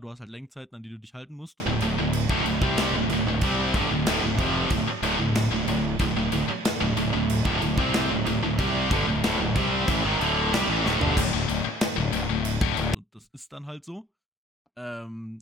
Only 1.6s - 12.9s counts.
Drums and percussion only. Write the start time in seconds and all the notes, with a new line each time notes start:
1.80 crash
2.13 crash
2.29 kick
2.46 crash
2.62 kick
2.78 snare, crash
3.10 crash
3.41 kick, crash
3.74 kick, crash
4.06 snare, crash
4.39 kick, crash
4.70 kick, crash
5.03 crash
5.35 snare, crash
5.68 crash
5.99 kick, crash
6.32 crash
6.65 snare, crash
6.97 crash
7.30 crash
7.45 kick
7.62 crash
7.78 kick
7.94 snare, crash
8.26 crash
8.59 kick, crash
8.91 kick, crash
9.24 snare, crash
9.56 kick, crash
9.88 kick, crash
10.21 crash
10.54 snare, crash
10.86 snare
11.01 floor tom
11.17 kick, crash
11.49 crash
11.81 snare, crash
12.13 crash
12.45 crash
12.61 kick
12.77 crash